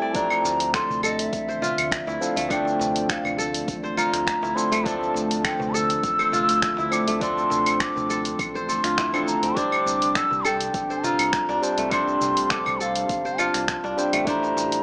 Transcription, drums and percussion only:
0.15 kick, open hi-hat, shaker
0.30 darbuka ka, claves, shaker
0.45 darbuka tek, shaker
0.60 open hi-hat, shaker
0.74 finger snap, kick, open hi-hat, shaker
0.90 darbuka tek, darbuka dum, shaker
1.03 claves, shaker
1.19 open hi-hat, shaker
1.33 kick, open hi-hat, shaker
1.49 darbuka ka, shaker
1.62 darbuka ka, darbuka tek, darbuka dum, shaker
1.78 open hi-hat, claves, shaker
1.92 finger snap, kick, open hi-hat, shaker
2.08 darbuka tek, shaker
2.22 shaker
2.37 open hi-hat, darbuka tek, shaker
2.50 kick, open hi-hat, claves, shaker
2.65 darbuka ka, shaker
2.80 darbuka tek, darbuka dum, shaker
2.96 open hi-hat, shaker
3.09 finger snap, kick, open hi-hat, shaker
3.24 darbuka tek, darbuka dum, claves, shaker
3.39 shaker
3.54 open hi-hat, shaker
3.67 kick, open hi-hat, darbuka ka, shaker
3.85 shaker
3.97 claves, shaker
4.14 finger snap, open hi-hat, shaker
4.27 finger snap, kick, open hi-hat, shaker
4.43 darbuka tek, shaker
4.57 darbuka tek, shaker
4.72 open hi-hat, darbuka tek, claves, shaker
4.86 kick, open hi-hat, shaker
5.01 darbuka ka, shaker
5.14 darbuka tek, shaker
5.31 open hi-hat, darbuka ka, shaker
5.45 finger snap, kick, open hi-hat, claves, shaker
5.60 darbuka tek, darbuka dum, shaker
5.75 shaker
5.90 open hi-hat, shaker
6.03 kick, open hi-hat, shaker
6.19 darbuka ka, claves, shaker
6.32 darbuka ka, darbuka tek, darbuka dum, shaker
6.49 open hi-hat, shaker
6.62 finger snap, kick, open hi-hat, shaker
6.77 darbuka tek, shaker
6.92 claves, shaker
7.08 open hi-hat, darbuka tek, shaker
7.21 kick, open hi-hat, shaker
7.38 darbuka ka, shaker
7.50 darbuka tek, darbuka dum, shaker
7.66 open hi-hat, claves, shaker
7.80 finger snap, kick, open hi-hat, shaker
7.96 darbuka tek, darbuka dum, shaker
8.10 shaker
8.25 open hi-hat, shaker
8.39 kick, open hi-hat, darbuka ka, claves, shaker
8.56 shaker
8.69 shaker
8.84 finger snap, open hi-hat, shaker
8.98 finger snap, kick, open hi-hat, shaker
9.14 darbuka tek, claves, shaker
9.27 darbuka tek, shaker
9.43 open hi-hat, darbuka tek, shaker
9.57 kick, open hi-hat, shaker
9.72 darbuka ka, claves, shaker
9.87 darbuka tek, shaker
10.02 open hi-hat, shaker
10.15 finger snap, kick, open hi-hat, shaker
10.31 darbuka tek, darbuka dum, shaker
10.45 claves, shaker
10.61 open hi-hat, shaker
10.74 kick, open hi-hat, shaker
10.90 darbuka ka, shaker
11.04 darbuka ka, darbuka tek, darbuka dum, shaker
11.19 open hi-hat, claves, shaker
11.33 finger snap, kick, open hi-hat, shaker
11.49 darbuka tek, shaker
11.63 shaker
11.78 open hi-hat, darbuka tek, shaker
11.91 kick, open hi-hat, claves, shaker
12.07 darbuka ka, shaker
12.21 darbuka tek, darbuka dum, shaker
12.37 open hi-hat, shaker
12.50 finger snap, kick, open hi-hat, shaker
12.66 darbuka tek, darbuka dum, claves, shaker
12.81 shaker
12.96 open hi-hat, shaker
13.09 kick, open hi-hat, shaker
13.26 shaker
13.38 claves, shaker
13.54 finger snap, open hi-hat, shaker
13.68 finger snap, kick, open hi-hat, shaker
13.84 darbuka tek, shaker
13.98 darbuka tek, shaker
14.13 open hi-hat, darbuka tek, claves, shaker
14.27 kick, open hi-hat, shaker
14.43 darbuka ka, shaker
14.57 darbuka tek, shaker
14.72 open hi-hat, shaker

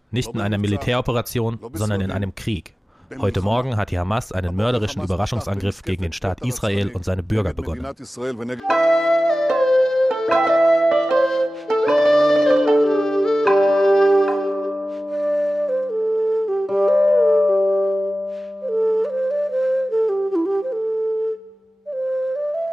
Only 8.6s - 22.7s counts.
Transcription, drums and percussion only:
8.70 high woodblock
9.51 low woodblock
10.31 high woodblock
11.09 low woodblock
11.88 high woodblock
12.68 low woodblock
13.47 high woodblock
14.28 high woodblock, low woodblock

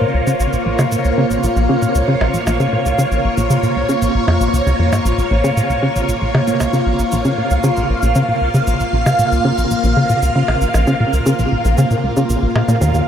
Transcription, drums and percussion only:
0.27 cabasa
0.40 cabasa
0.53 cabasa
0.79 cabasa, percussion blips
0.92 cabasa
1.05 cabasa
1.31 cabasa
1.43 cabasa
1.56 cabasa
1.82 cabasa
1.95 cabasa
2.21 percussion blips
2.34 cabasa
2.47 cabasa, percussion blips
2.60 cabasa
2.86 cabasa
2.99 cabasa
3.12 cabasa
3.38 cabasa
3.50 cabasa
3.63 cabasa
3.89 cabasa
4.02 cabasa
4.28 percussion blips
4.41 cabasa
4.54 cabasa
4.67 cabasa
4.93 cabasa, percussion blips
5.06 cabasa
5.19 cabasa
5.44 cabasa
5.57 cabasa
5.70 cabasa
5.96 cabasa
6.09 cabasa
6.35 percussion blips
6.47 cabasa
6.60 cabasa, percussion blips
6.73 cabasa
6.99 cabasa
7.12 cabasa
7.25 cabasa
7.50 cabasa
7.63 cabasa
7.77 cabasa
8.02 cabasa
8.15 cabasa
8.54 cabasa
8.67 cabasa
8.80 cabasa
9.06 cabasa, percussion blips
9.19 cabasa
9.32 cabasa
9.58 cabasa
9.71 cabasa
9.84 cabasa
10.10 cabasa
10.22 cabasa
10.48 percussion blips
10.61 cabasa
10.74 cabasa, percussion blips
10.87 cabasa
11.13 cabasa
11.26 cabasa
11.39 cabasa
11.65 cabasa
11.78 cabasa
11.91 cabasa
12.17 cabasa
12.30 cabasa
12.56 percussion blips
12.69 cabasa
12.82 cabasa
12.94 cabasa

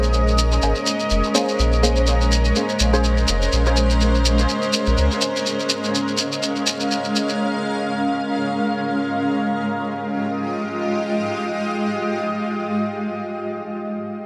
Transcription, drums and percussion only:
0.03 shekere
0.13 shekere
0.28 shekere
0.38 shekere
0.52 shekere
0.62 shekere
0.75 shekere
0.86 shekere
1.00 shekere
1.10 shekere
1.24 shekere
1.35 shekere
1.49 shekere
1.59 shekere
1.73 shekere
1.84 shekere
1.96 shekere
2.07 shekere
2.21 shekere
2.32 shekere
2.45 shekere
2.56 shekere
2.69 shekere
2.80 shekere
2.94 shekere
3.04 shekere
3.17 shekere
3.28 shekere
3.42 shekere
3.52 shekere
3.66 shekere
3.77 shekere
3.90 shekere
4.01 shekere
4.15 shekere
4.25 shekere
4.39 shekere
4.49 shekere
4.62 shekere
4.73 shekere
4.86 shekere
4.98 shekere
5.11 shekere
5.21 shekere
5.36 shekere
5.46 shekere
5.60 shekere
5.69 shekere
5.84 shekere
5.95 shekere
6.08 shekere
6.18 shekere
6.32 shekere
6.43 shekere
6.56 shekere
6.67 shekere
6.80 shekere
6.91 shekere
7.04 shekere
7.16 shekere
7.29 shekere

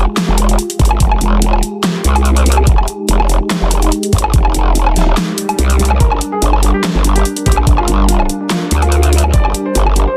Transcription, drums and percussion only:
0.17 snare, clap, closed hi-hat
0.38 closed hi-hat
0.49 closed hi-hat
0.59 closed hi-hat
0.70 closed hi-hat
0.79 kick, closed hi-hat
0.85 closed hi-hat
0.91 low woodblock
1.00 kick, closed hi-hat
1.11 low woodblock
1.21 closed hi-hat
1.42 closed hi-hat
1.53 low woodblock
1.63 closed hi-hat
1.84 snare, clap, closed hi-hat
2.04 closed hi-hat
2.16 closed hi-hat, low woodblock
2.25 closed hi-hat
2.37 closed hi-hat
2.46 closed hi-hat
2.52 closed hi-hat
2.57 low woodblock
2.67 kick, closed hi-hat
2.78 low woodblock
2.88 closed hi-hat
3.09 closed hi-hat
3.20 low woodblock
3.29 closed hi-hat
3.50 snare, clap, closed hi-hat
3.71 closed hi-hat
3.82 closed hi-hat
3.92 closed hi-hat
4.03 closed hi-hat
4.13 kick, closed hi-hat
4.18 closed hi-hat
4.24 low woodblock
4.34 kick, closed hi-hat
4.45 low woodblock
4.54 closed hi-hat
4.75 closed hi-hat
4.87 low woodblock
4.96 snare, closed hi-hat
5.17 snare, clap, closed hi-hat
5.38 closed hi-hat
5.49 closed hi-hat, low woodblock
5.59 closed hi-hat
5.70 closed hi-hat
5.79 closed hi-hat
5.85 closed hi-hat
5.91 low woodblock
6.00 kick, closed hi-hat
6.12 low woodblock
6.21 closed hi-hat
6.42 closed hi-hat
6.53 low woodblock
6.63 closed hi-hat
6.84 snare, clap, closed hi-hat
7.04 closed hi-hat
7.16 closed hi-hat
7.25 closed hi-hat
7.37 closed hi-hat
7.46 kick, closed hi-hat
7.52 closed hi-hat
7.57 low woodblock
7.67 kick, closed hi-hat
7.78 low woodblock
7.88 closed hi-hat
8.09 closed hi-hat
8.20 low woodblock
8.29 closed hi-hat
8.50 snare, clap, closed hi-hat
8.71 closed hi-hat
8.82 closed hi-hat, low woodblock
8.92 closed hi-hat
9.03 closed hi-hat
9.13 closed hi-hat
9.18 closed hi-hat
9.24 low woodblock
9.34 kick, closed hi-hat
9.45 low woodblock
9.54 closed hi-hat
9.75 closed hi-hat
9.86 low woodblock
9.96 closed hi-hat

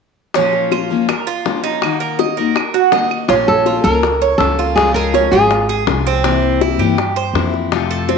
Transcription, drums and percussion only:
0.34 high bongo
0.53 high bongo
0.72 high bongo, claves
0.90 high bongo
1.09 high bongo, claves
1.46 high bongo, low bongo
1.64 high bongo
1.82 high bongo, claves
2.19 high bongo
2.37 high bongo
2.56 high bongo, claves
2.74 high bongo
2.92 high bongo, low bongo
3.10 high bongo, claves
3.29 high bongo
3.47 high bongo
3.66 high bongo
3.85 high bongo
4.03 high bongo
4.40 high bongo, low bongo
4.60 high bongo
4.78 high bongo
5.14 high bongo
5.33 high bongo
5.51 high bongo
5.69 high bongo
5.87 high bongo, low bongo
6.06 high bongo
6.24 high bongo
6.43 high bongo
6.61 high bongo
6.80 high bongo
6.98 high bongo
7.35 high bongo, low bongo
7.54 high bongo
7.72 high bongo
8.09 high bongo

